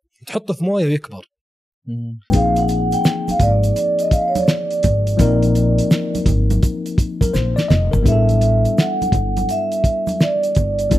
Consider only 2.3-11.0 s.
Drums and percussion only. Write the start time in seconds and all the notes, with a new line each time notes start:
2.32 kick, closed hi-hat, shaker
2.56 closed hi-hat, shaker
2.68 closed hi-hat, shaker
2.92 closed hi-hat, shaker
3.04 snare, shaker
3.28 closed hi-hat, high conga, shaker
3.39 kick, closed hi-hat, low conga, shaker
3.63 closed hi-hat, shaker
3.76 closed hi-hat, shaker
3.99 closed hi-hat, shaker
4.11 kick, closed hi-hat, shaker
4.35 closed hi-hat, high conga, shaker
4.48 snare, shaker
4.71 closed hi-hat, shaker
4.83 kick, closed hi-hat, low conga, shaker
5.07 closed hi-hat, shaker
5.19 kick, closed hi-hat, shaker
5.43 closed hi-hat, high conga, shaker
5.55 closed hi-hat, shaker
5.78 closed hi-hat, shaker
5.91 snare, shaker
6.15 closed hi-hat, high conga, shaker
6.26 kick, closed hi-hat, low conga, shaker
6.50 closed hi-hat, high conga, shaker
6.63 kick, closed hi-hat, shaker
6.86 closed hi-hat, shaker
6.98 kick, closed hi-hat, shaker
7.21 kick, closed hi-hat, high conga, shaker
7.34 snare, high conga, shaker
7.57 snare, shaker
7.70 snare, low conga, shaker
7.93 floor tom, shaker
8.06 kick, closed hi-hat, shaker
8.29 closed hi-hat, high conga, shaker
8.41 closed hi-hat, shaker
8.65 closed hi-hat, shaker
8.78 snare, shaker
9.02 closed hi-hat, high conga, shaker
9.12 kick, closed hi-hat, low conga, shaker
9.37 closed hi-hat, high conga, shaker
9.49 closed hi-hat, shaker
9.72 closed hi-hat, shaker
9.84 kick, closed hi-hat, shaker
10.07 closed hi-hat, high conga, shaker
10.20 snare, shaker
10.43 closed hi-hat, shaker
10.55 kick, closed hi-hat, low conga, shaker
10.79 closed hi-hat, shaker
10.91 kick, closed hi-hat, shaker